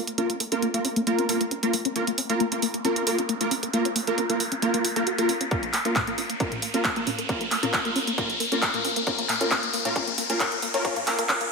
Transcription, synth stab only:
0.18 0.27 A#3 medium
0.18 0.27 F4 medium
0.18 0.27 A#4 loud
0.52 0.65 A#3 medium
0.52 0.65 F4 medium
0.52 0.65 A#4 loud
0.74 0.82 A#3 medium
0.74 0.82 F4 medium
0.74 0.82 A#4 medium
1.07 1.27 A#3 medium
1.07 1.27 F4 medium
1.07 1.27 A#4 loud
1.29 1.38 A#3 loud
1.29 1.38 F4 medium
1.29 1.38 A#4 loud
1.63 1.71 A#3 medium
1.63 1.71 F4 medium
1.63 1.71 A#4 medium
1.96 2.05 A#3 medium
1.96 2.05 F4 medium
1.96 2.05 A#4 loud
2.30 2.43 A#3 medium
2.30 2.43 F4 medium
2.30 2.43 A#4 loud
2.52 2.60 A#3 medium
2.52 2.60 F4 medium
2.52 2.60 A#4 medium
2.85 3.04 A#3 loud
2.85 3.04 F4 medium
2.85 3.04 A#4 loud
3.07 3.16 A#3 loud
3.07 3.16 F4 medium
3.07 3.16 A#4 loud
3.41 3.49 A#3 medium
3.41 3.49 F4 medium
3.41 3.49 A#4 loud
3.74 3.83 A#3 medium
3.74 3.83 F4 medium
3.74 3.83 A#4 loud
4.08 4.21 A#3 medium
4.08 4.21 F4 medium
4.08 4.21 A#4 loud
4.30 4.38 A#3 medium
4.30 4.38 F4 medium
4.30 4.38 A#4 medium
4.62 4.82 A#3 medium
4.62 4.82 F4 medium
4.62 4.82 A#4 loud
4.96 5.05 A#3 medium
4.96 5.05 F4 medium
4.96 5.05 A#4 medium
5.18 5.32 A#3 loud
5.18 5.32 F4 medium
5.18 5.32 A#4 loud
5.51 5.60 A#3 medium
5.51 5.61 F4 medium
5.51 5.60 A#4 medium
5.85 5.99 A#3 medium
5.85 5.99 F4 medium
5.85 5.99 A#4 medium
6.07 6.16 A#3 medium
6.07 6.16 F4 medium
6.07 6.16 A#4 medium
6.40 6.49 A#3 medium
6.40 6.49 F4 medium
6.40 6.49 A#4 medium
6.74 6.88 A#3 medium
6.74 6.88 F4 medium
6.74 6.88 A#4 loud
6.96 7.05 A#3 medium
6.96 7.05 F4 medium
6.96 7.05 A#4 medium
7.29 7.38 A#3 medium
7.29 7.38 F4 medium
7.29 7.38 A#4 loud
7.63 7.77 A#3 medium
7.63 7.77 F4 medium
7.63 7.77 A#4 loud
7.85 7.94 A#3 medium
7.85 7.94 F4 medium
7.85 7.94 A#4 medium
8.18 8.27 A#3 medium
8.18 8.27 F4 medium
8.18 8.27 A#4 loud
8.52 8.65 A#3 medium
8.52 8.65 F4 medium
8.52 8.65 A#4 loud
8.74 8.82 A#3 medium
8.74 8.82 F4 medium
8.74 8.82 A#4 medium
9.07 9.16 A#3 medium
9.07 9.16 F4 medium
9.07 9.16 A#4 loud
9.41 9.50 A#3 medium
9.41 9.50 F4 medium
9.41 9.50 A#4 loud
9.51 9.61 A#3 medium
9.51 9.61 F4 medium
9.51 9.61 A#4 loud
9.85 9.94 A#3 loud
9.85 9.94 F4 medium
9.85 9.94 A#4 loud
9.96 10.05 A#3 medium
9.96 10.05 F4 medium
9.96 10.05 A#4 loud
10.30 10.39 A#3 loud
10.30 10.39 F4 medium
10.30 10.39 A#4 loud
10.40 10.49 A#3 loud
10.40 10.49 F4 medium
10.40 10.49 A#4 loud
10.74 10.83 A#3 medium
10.74 10.83 F4 medium
10.74 10.83 A#4 loud
10.85 10.94 A#3 medium
10.85 10.94 F4 medium
10.85 10.94 A#4 loud
11.07 11.16 A#3 medium
11.07 11.16 F4 medium
11.07 11.16 A#4 loud
11.29 11.38 A#3 loud
11.29 11.38 F4 medium
11.29 11.38 A#4 loud

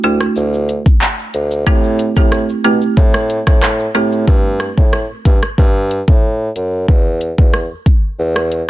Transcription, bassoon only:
0.04 0.19 D2 loud
0.36 0.80 D2 loud
1.34 1.63 D2 loud
1.67 2.11 A2 loud
2.17 2.45 A2 medium
2.65 2.80 B2 medium
2.97 3.41 A2 loud
3.47 3.89 A2 loud
3.95 4.24 A2 loud
4.28 4.72 G2 loud
4.78 5.06 A2 medium
5.25 5.41 G2 medium
5.58 6.02 G2 loud
6.08 6.50 A2 loud
6.56 6.85 F#2 medium
6.88 7.32 E2 loud
7.38 7.67 E2 medium
8.19 8.63 E2 loud

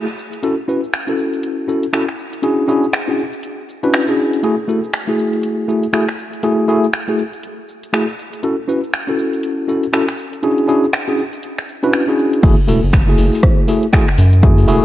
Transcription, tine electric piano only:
0.43 0.54 C#4 medium
0.43 0.54 E4 medium
0.43 0.55 F#4 medium
0.43 0.55 A4 medium
0.68 0.79 C#4 medium
0.68 0.79 E4 medium
0.68 0.80 F#4 medium
0.68 0.80 B4 medium
1.07 1.65 C#4 medium
1.07 1.66 E4 medium
1.07 1.66 F#4 medium
1.07 1.66 A4 medium
1.68 1.85 C#4 medium
1.68 1.85 E4 medium
1.68 1.85 F#4 medium
1.68 1.86 A4 medium
1.93 2.04 C#4 medium
1.93 2.04 E4 medium
1.93 2.05 F#4 medium
1.93 2.05 A4 medium
2.43 2.66 C#4 medium
2.43 2.66 D4 medium
2.43 2.66 E4 medium
2.43 2.66 F#4 medium
2.43 2.66 G#4 medium
2.68 2.85 C#4 medium
2.68 2.85 D4 medium
2.68 2.85 E4 medium
2.68 2.85 F#4 medium
2.68 2.86 G#4 medium
3.08 3.21 C#4 medium
3.08 3.21 D4 medium
3.08 3.21 E4 medium
3.08 3.21 F#4 medium
3.08 3.22 G#4 medium
3.83 4.04 C#4 medium
3.83 4.05 D4 medium
3.83 4.05 E4 medium
3.83 4.05 F#4 medium
3.83 4.05 B4 loud
4.08 4.41 C#4 medium
4.08 4.41 D4 medium
4.08 4.41 E4 medium
4.08 4.41 F#4 medium
4.08 4.41 G#4 medium
4.43 4.54 A3 medium
4.43 4.55 E4 medium
4.43 4.55 F#4 medium
4.43 4.55 G#4 medium
4.68 4.79 A3 medium
4.68 4.79 E4 medium
4.68 4.80 F#4 medium
4.68 4.80 A4 medium
5.07 5.65 A3 medium
5.07 5.66 E4 medium
5.07 5.66 F#4 medium
5.07 5.66 G#4 medium
5.68 5.85 A3 medium
5.68 5.85 E4 medium
5.68 5.85 F#4 medium
5.68 5.86 G#4 medium
5.93 6.04 A3 medium
5.93 6.04 E4 medium
5.93 6.05 F#4 medium
5.93 6.05 G#4 loud
6.43 6.66 A3 medium
6.43 6.66 E4 medium
6.43 6.66 F#4 medium
6.43 6.66 G#4 medium
6.68 6.85 A3 medium
6.68 6.85 E4 medium
6.68 6.85 F#4 medium
6.68 6.86 G#4 loud
7.08 7.21 A3 medium
7.08 7.21 E4 medium
7.08 7.21 F#4 medium
7.08 7.22 G#4 medium
7.93 8.04 A3 medium
7.93 8.04 E4 medium
7.93 8.05 F#4 medium
7.93 8.05 G#4 medium
8.43 8.54 C#4 medium
8.43 8.54 E4 medium
8.43 8.55 F#4 medium
8.43 8.55 A4 medium
8.68 8.79 C#4 medium
8.68 8.79 E4 medium
8.68 8.80 F#4 medium
8.68 8.80 B4 medium
9.07 9.65 C#4 medium
9.07 9.66 E4 medium
9.07 9.66 F#4 medium
9.07 9.66 A4 medium
9.68 9.85 C#4 medium
9.68 9.85 E4 medium
9.68 9.85 F#4 medium
9.68 9.86 A4 medium
9.93 10.04 C#4 medium
9.93 10.04 E4 medium
9.93 10.05 F#4 medium
9.93 10.05 A4 loud
10.43 10.66 C#4 medium
10.43 10.66 D4 medium
10.43 10.66 E4 medium
10.43 10.66 F#4 medium
10.43 10.66 G#4 medium
10.68 10.85 C#4 medium
10.68 10.85 D4 medium
10.68 10.85 E4 medium
10.68 10.85 F#4 medium
10.68 10.86 G#4 loud
11.08 11.21 C#4 medium
11.08 11.21 D4 medium
11.08 11.21 E4 medium
11.08 11.21 F#4 medium
11.08 11.22 G#4 medium
11.83 12.04 C#4 medium
11.83 12.05 D4 medium
11.83 12.05 E4 medium
11.83 12.05 F#4 medium
11.83 12.05 B4 loud
12.08 12.41 C#4 medium
12.08 12.41 D4 medium
12.08 12.41 E4 medium
12.08 12.41 F#4 medium
12.08 12.41 G#4 medium
12.43 12.54 A3 medium
12.43 12.54 E4 medium
12.43 12.55 F#4 medium
12.43 12.55 G#4 loud
12.68 12.79 A3 medium
12.68 12.79 E4 medium
12.68 12.80 F#4 medium
12.68 12.80 A4 medium
13.07 13.65 A3 medium
13.07 13.66 E4 medium
13.07 13.66 F#4 medium
13.07 13.66 G#4 medium
13.68 13.85 A3 medium
13.68 13.85 E4 medium
13.68 13.85 F#4 medium
13.68 13.86 G#4 medium
13.93 14.04 A3 medium
13.93 14.04 E4 medium
13.93 14.05 F#4 medium
13.93 14.05 G#4 loud
14.43 14.66 A3 medium
14.43 14.66 E4 medium
14.43 14.66 F#4 medium
14.43 14.66 G#4 loud
14.68 14.85 A3 medium
14.68 14.85 E4 medium
14.68 14.85 F#4 medium
14.68 14.85 G#4 loud

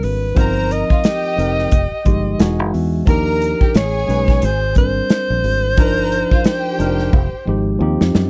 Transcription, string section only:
0.37 0.87 A#4 loud
0.37 0.87 A#5 loud
0.89 1.01 F4 medium
0.89 1.01 F5 medium
1.04 2.02 G4 medium
1.04 2.01 G5 loud
3.06 3.57 A#4 loud
3.06 3.57 A#5 loud
3.61 3.73 G4 medium
3.61 3.72 G5 medium
3.75 4.72 G#4 medium
3.75 4.73 G#5 loud
5.78 6.28 A#4 loud
5.78 6.28 A#5 loud
6.31 6.43 F4 medium
6.31 6.43 F5 medium
6.46 7.43 G4 medium
6.46 7.43 G5 loud

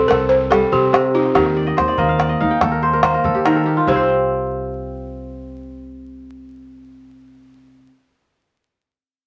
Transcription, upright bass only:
0.09 0.62 C2 medium
0.72 1.25 C3 medium
1.36 1.71 D#2 loud
1.78 1.96 D#2 medium
1.99 2.34 D#2 medium
2.41 2.59 D#2 medium
2.63 3.15 D#2 medium
3.25 3.78 D#3 medium
3.87 7.86 C2 medium

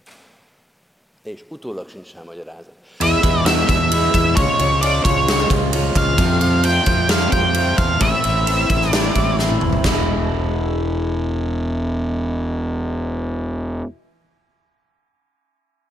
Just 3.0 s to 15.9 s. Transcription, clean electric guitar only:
3.00 3.23 E3 medium
3.00 3.23 G#3 medium
3.00 3.22 B3 medium
3.00 3.20 E4 medium
3.22 3.45 E3 medium
3.22 3.45 G#3 soft
3.22 3.46 B3 medium
3.22 3.46 E4 medium
3.45 3.90 E2 medium
3.45 3.91 B2 medium
3.45 3.70 E3 medium
3.45 3.69 G#3 medium
3.45 3.68 B3 medium
3.45 3.67 E4 medium
3.68 3.89 E3 medium
3.68 3.91 G#3 medium
3.68 3.91 B3 medium
3.68 3.93 E4 medium
3.90 4.35 E3 medium
3.90 4.35 G#3 medium
3.90 4.36 B3 medium
3.90 4.36 E4 medium
4.36 4.82 C#3 medium
4.36 4.81 F3 medium
4.36 4.61 G#3 medium
4.36 4.59 C#4 medium
4.36 4.58 F4 medium
4.59 4.82 G#3 medium
4.59 4.82 C#4 medium
4.59 4.84 F4 medium
4.82 5.27 F3 medium
4.82 5.06 G#3 medium
4.82 5.05 C#4 medium
4.82 5.04 F4 medium
5.04 5.27 G#3 soft
5.04 5.28 C#4 medium
5.04 5.28 F4 medium
5.26 5.72 C#3 medium
5.26 5.71 F3 medium
5.26 5.51 G#3 medium
5.26 5.50 C#4 medium
5.26 5.49 F4 medium
5.50 5.72 G#3 medium
5.50 5.73 C#4 soft
5.50 5.74 F4 medium
5.72 6.17 F3 medium
5.72 6.18 G#3 medium
5.72 6.18 C#4 medium
5.72 6.18 F4 medium
6.18 6.64 F2 medium
6.18 6.64 C3 medium
6.18 6.42 F3 medium
6.18 6.42 A3 medium
6.18 6.41 C4 medium
6.18 6.39 F4 medium
6.40 6.62 F3 medium
6.40 6.64 A3 medium
6.40 6.65 C4 medium
6.40 6.65 F4 medium
6.63 6.88 F3 medium
6.63 6.87 A3 medium
6.63 6.86 C4 medium
6.63 6.85 F4 medium
6.86 7.08 F3 soft
6.86 7.09 A3 soft
6.86 7.09 C4 soft
6.86 7.10 F4 soft
7.08 7.55 F2 medium
7.08 7.55 C3 medium
7.08 7.33 F3 medium
7.08 7.32 A3 medium
7.08 7.31 C4 medium
7.08 7.29 F4 medium
7.31 7.52 F3 soft
7.31 7.54 A3 soft
7.31 7.55 C4 medium
7.31 7.56 F4 medium
7.53 7.99 F3 medium
7.53 8.00 A3 medium
7.53 8.00 C4 medium
7.53 8.01 F4 medium
8.00 8.46 A2 medium
8.00 8.44 E3 medium
8.00 8.25 A3 medium
8.00 8.23 C4 medium
8.00 8.22 E4 medium
8.23 8.45 A3 medium
8.23 8.46 C4 medium
8.23 8.47 E4 medium
8.46 8.91 E3 medium
8.46 8.70 A3 medium
8.46 8.69 C4 medium
8.46 8.67 E4 medium
8.68 8.92 A3 soft
8.68 8.93 C4 soft
8.68 8.93 E4 medium
8.91 9.38 A2 medium
8.91 9.37 E3 medium
8.91 9.16 A3 medium
8.91 9.15 C4 medium
8.91 9.13 E4 medium
9.15 9.38 A3 soft
9.15 9.39 C4 medium
9.15 9.39 E4 medium
9.38 9.83 E3 medium
9.38 9.83 A3 medium
9.38 9.84 C4 medium
9.38 9.84 E4 medium
9.83 13.84 E2 medium
9.83 13.85 B2 medium
9.83 13.86 E3 medium
9.83 13.87 G#3 medium
9.83 13.87 B3 medium
9.83 13.88 E4 medium

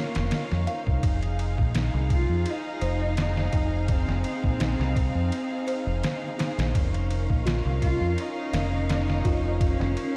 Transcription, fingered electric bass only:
0.16 0.30 F1 medium
0.52 0.66 F2 medium
0.87 1.01 C2 medium
1.03 1.55 F1 loud
1.58 1.89 A#1 loud
1.94 2.25 C2 loud
2.29 2.44 F2 medium
2.82 3.50 F1 loud
3.53 4.04 F1 medium
4.08 4.23 F1 medium
4.44 4.75 A#1 loud
4.79 5.11 C2 loud
5.15 5.30 F2 medium
5.87 6.01 F1 medium
6.58 6.73 A#1 medium
6.75 7.26 F1 loud
7.30 7.61 A#1 loud
7.65 7.97 C2 loud
8.01 8.15 F2 medium
8.53 9.22 F1 loud
9.25 9.76 F1 medium
9.80 9.94 F1 medium

